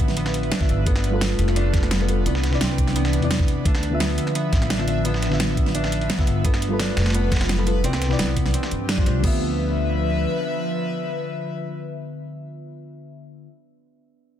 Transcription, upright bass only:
Already playing: A1
0.69 G1
1.39 F1
2.26 C2
2.61 C2
3.22 E2
3.65 D2
4.53 A1
6.27 G1
6.97 F1
7.84 C2
8.19 C2
8.71 G2
9.06 C2
9.24 D2

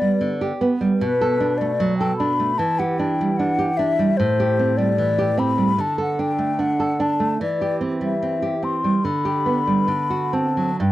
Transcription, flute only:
Already playing: D5
0.98 B4
1.58 D5
1.98 G5
2.17 B5
2.58 A5
2.79 F#5
2.98 G5
3.37 F#5
3.77 E5
4.17 C5
4.77 D5
5.39 B5
5.81 A5
6.01 F#5
6.20 G5
6.60 F#5
7.01 A5
7.42 D5
8.04 E5
8.64 C6
9.04 B5
10.34 A5
10.81 G5

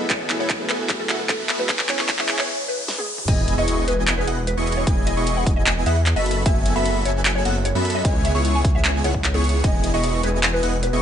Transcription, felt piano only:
0.00 F#3 A3 B3 E4 G#4
0.29 F#3 A3 B3 E4 G#4
0.59 F#3 A3 B3 E4 G#4
0.88 F#3 A3 B3 E4 G#4
1.18 F#3 A3 B3 E4 A4
1.58 F#3 A3 B3 E4 G#4
1.88 E3 G#3 B3 C#4 G#4
2.18 E3 G#3 B3 C#4 G#4

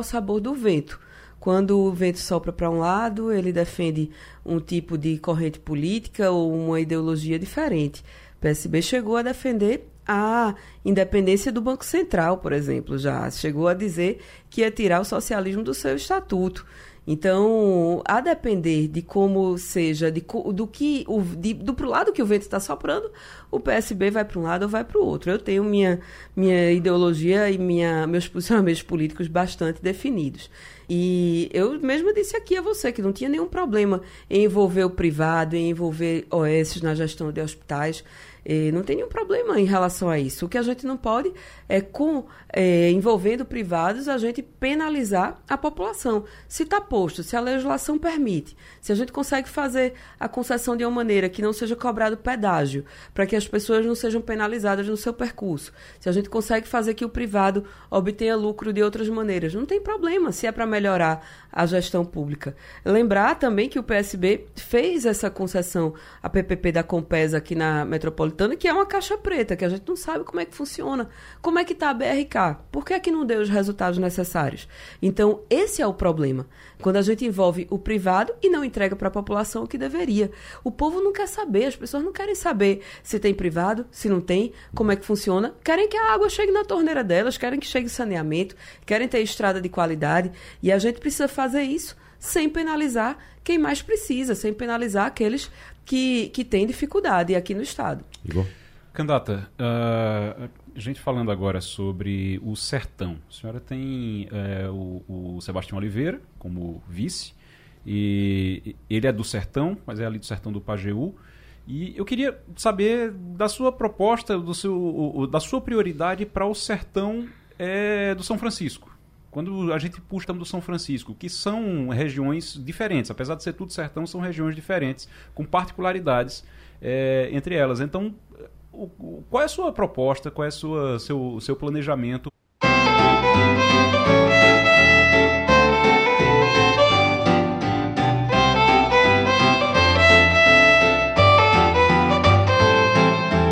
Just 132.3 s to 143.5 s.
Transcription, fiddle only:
132.63 C5
132.86 A4
133.22 B4
133.58 C5
133.93 D5
134.06 C#5
134.29 E5
134.65 E5
135.48 C5
135.71 A4
136.07 B4
136.42 C5
136.78 D5
138.29 B4 C5
138.55 A4
138.91 B4
139.26 C5
139.61 D5
139.74 C5
139.97 E5
140.33 E5
141.17 D5
141.39 A4
141.74 B4
142.10 D5
142.24 D5
142.47 C5

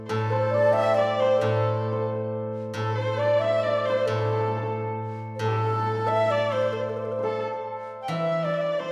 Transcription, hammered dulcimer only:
Already playing: C5 D5 E5
0.09 A4
0.32 C5
0.54 D5
0.71 E5 G5
0.98 D5
1.22 C5
1.43 A4
1.92 C5
2.77 A4
3.01 C5
3.22 D5
3.44 E5
3.66 D5
3.90 C5
4.12 A4
4.19 A4
4.25 A4
4.33 A4
4.39 A4
4.48 A4
4.57 A4
4.63 A4
5.44 A4
5.50 A4
5.58 A4
5.65 A4
5.73 A4
5.79 A4
5.86 A4
5.95 A4
6.07 E5
6.26 E5
6.32 D5
6.53 C5
7.19 C5
7.23 A4
8.12 E5
8.45 D5
8.80 C5

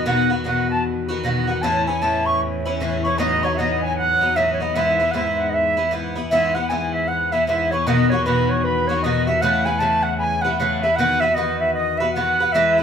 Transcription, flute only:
0.06 F#5
0.46 F#5
0.70 A5
1.48 F#5
1.62 A5
1.87 G#5
2.02 A5
2.26 C#6
3.05 C#5
3.20 D#5
3.45 C#5
3.59 D#5
3.83 G#5
3.98 F#5
4.36 E5
4.53 C#5
4.61 D#5
4.76 E5
5.11 E5 F#5
5.49 D#5 E5
6.30 E5
6.55 F#5
6.69 G#5
6.93 E5
7.08 F#5
7.32 E5
7.47 E5
7.71 C#5
7.86 D#5
8.10 C#5
8.25 B4
8.49 C#5
8.64 B4
8.87 C#5
9.02 D#5
9.26 E5
9.41 F#5
9.65 G#5
9.79 A5
10.03 F#5
10.18 G#5
10.42 F#5
10.57 F#5
10.81 E5
10.96 F#5
11.20 E5
11.35 D#5
11.60 E5
11.74 D#5
11.98 E5
12.13 F#5
12.52 E5

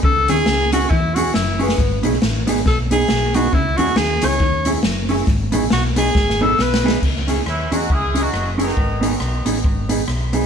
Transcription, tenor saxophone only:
0.04 A4
0.30 G#4
0.73 F#4
0.90 E4
1.15 F#4
1.35 E4
1.63 B3
2.67 A4
2.92 G#4
3.36 F#4
3.54 E4
3.77 F#4
3.97 G#4
4.26 C#5
5.73 F#4
5.98 G#4
6.43 A4
6.61 B4

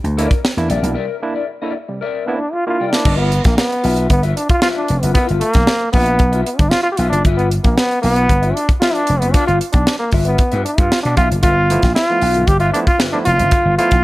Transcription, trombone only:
2.26 B3
2.39 D4
2.53 F4
2.67 F4
2.91 D4
3.18 B3
3.45 A#3
3.58 B3
4.10 B3
4.37 D4
4.50 F4
4.62 F4
4.76 D4
5.01 B3
5.14 B3
5.40 A#3
5.92 B3
6.44 B3
6.57 D4
6.70 F4
6.83 F4
6.92 G4
6.97 F4
7.10 D4
7.37 B3
7.64 A#3
7.77 B3
8.02 B3
8.54 D4
8.80 F4
8.94 D4
9.20 B3
9.33 D4
9.47 F4
9.72 D4
9.99 A#3
10.26 B3
10.65 D4
10.79 F4
11.03 D4
11.17 F4
11.43 F4
11.95 F4
12.47 G4
12.60 F4
12.73 D4
12.87 F4
13.12 D4
13.25 F4
13.78 F4

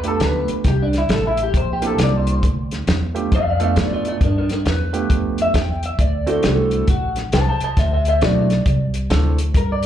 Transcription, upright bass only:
Already playing: E2
0.20 D2
0.48 muted upright bass stroke
0.65 C2
1.09 A1
1.54 A#1
1.98 C2
2.43 D2
2.88 E2
3.32 F2
3.77 A2
4.21 G2
4.66 E2
5.10 F2
5.54 E2
5.99 D2
6.44 C2
6.88 A1
7.33 C2
7.61 muted upright bass stroke
7.77 D2
8.22 B1
8.66 C2
9.10 D2
9.55 G2

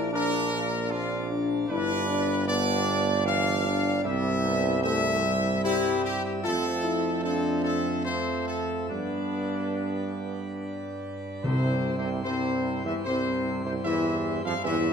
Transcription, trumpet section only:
0.13 A#4
0.91 F4
1.69 B4
2.47 D5
3.26 F5
4.05 E5
4.84 E5
5.64 E4
6.04 G4
6.25 G4
6.43 A4
7.24 A4
7.64 A4
8.05 C5
8.47 A4
8.89 D4
11.44 C5
11.98 C5
12.24 C5
12.85 E5
13.04 C5
13.65 C5
13.85 E5
14.45 F5
14.65 E5

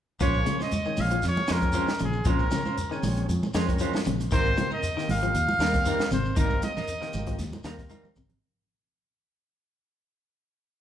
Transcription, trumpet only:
0.22 C#5
0.62 D#5
1.01 F5
1.28 C#5
1.52 A#4
2.04 G#4
2.29 A#4
4.33 C5
4.73 D#5
5.11 F5
6.13 C5
6.39 A#4
6.64 D#5

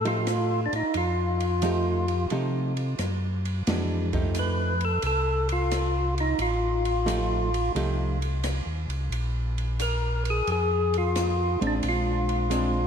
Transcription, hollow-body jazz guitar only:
0.05 F3 A3 D#4 G4
1.63 F3 A3 D#4 G4
2.31 F3 A3 D#4 G4
3.68 E3 G#3 D4 F#4
4.13 F3 A3 D#4 G4
7.06 F3 A3 D#4 G4
7.76 F3 A3 D#4 G4
11.61 G#3 C4 D4
12.50 G#3 C4 D4

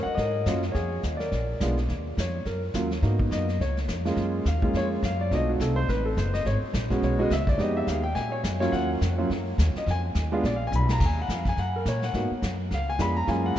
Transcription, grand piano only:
0.03 D#5 F#5
0.15 D#5
0.19 A#4
0.47 F#3 A#3 C#4 F4
0.72 G#4 C#5
1.17 A#4 D5
1.61 G#3 B3 D4 F4
2.20 C#5
2.47 A#4
2.75 F#3 A#3 C#4 F4
3.02 A#3 B3 D#4 F#4
3.32 D#5
3.61 C#5
4.05 G#3 A#3 C#4 F4
4.48 F5
4.62 G#3 A#3 C#4 F4
4.77 C#5
5.05 F5
5.21 D5
5.31 A3 C4 D#4 F#4 D#5
5.49 F#4
5.61 A4
5.76 C5
5.89 B4
6.05 A4
6.18 C5
6.34 D#5
6.46 C#5
6.90 G#3 B3 C#4 F#4
7.04 C#5
7.19 G#3 B3 C#4 F#4 D#5
7.33 E5
7.49 D5
7.58 G#3 B3 D#4 G4 D#5
7.77 E5
7.87 F5
8.04 G5
8.15 G#5
8.32 C#5
8.60 F#3 A#3 C#4 F4 C#5
8.72 F#5
9.18 F#3 A#3 C#4 F4
9.78 D#5
9.91 G#5
10.32 G#3 B3 D4 F4
10.46 D5
10.56 F5
10.67 G#5
10.76 B5
10.92 A#5
11.06 G#5
11.22 F#5
11.33 F5
11.49 G#5
11.59 F#5
11.76 A#4
11.88 C#5
12.04 F#5
12.14 A#3 B3 D#4 F#4
12.74 F5
12.90 G#5
12.99 G#3 B3 D4 F4 B5
13.17 A#5
13.27 G#3 A#3 C#4 F4 G#5
13.46 F#5

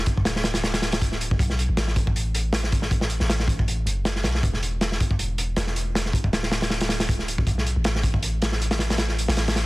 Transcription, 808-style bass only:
0.18 D1
1.39 B1
1.69 A1
3.21 A1
3.86 F#1
4.24 B1
4.43 E1
5.19 E1
5.57 E1
6.24 D1
7.47 B1
7.76 A1
9.28 A1

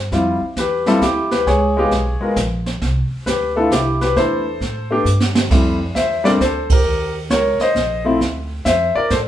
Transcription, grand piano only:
0.12 G3 C4 E4 F4
0.58 G4 B4
0.87 G3 C4 E4 F4 A4
1.03 E4 G4
1.32 G4 B4
1.47 G#4 C#5
1.77 G#3 B3 F4 G4
2.21 G#3 B3 F4 A#4
3.26 G4 B4
3.56 A3 B3 D4 E4 F4 A4
3.72 E4 G4
4.01 G4 B4
4.16 A3 B3 D4 E4 A4 C5
4.91 A3 B3 D4 G4
5.51 G3 A3 C4 E4
5.95 C5 E5
6.24 G3 A3 C4 D4 A#4 D5
6.41 A4 C5
6.72 G4 A#4
7.31 A#4 C#5
7.61 C5 D#5
8.04 F3 A3 C4 E4
8.65 C5 E5
8.95 A#4 D5
9.11 A4 C5

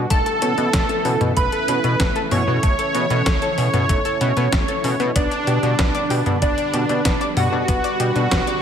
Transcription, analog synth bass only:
0.10 B1
0.42 B2
0.58 B2
0.74 B1
1.05 B2
1.21 B2
1.37 B1
1.68 B2
1.84 B2
2.00 B1
2.32 B2
2.47 B2
2.63 B1
2.95 B2
3.10 B2
3.26 B1
3.58 B2
3.74 B2
3.89 B1
4.21 B2
4.37 B2
4.53 B1
4.84 B2
5.00 B2
5.16 B1
5.47 B2
5.63 B2
5.79 B1
6.10 B2
6.26 B2
6.42 B1
6.74 B2
6.89 B2
7.05 B1
7.37 B2
7.53 B2
7.68 B1
8.00 B2
8.16 B2
8.32 B1

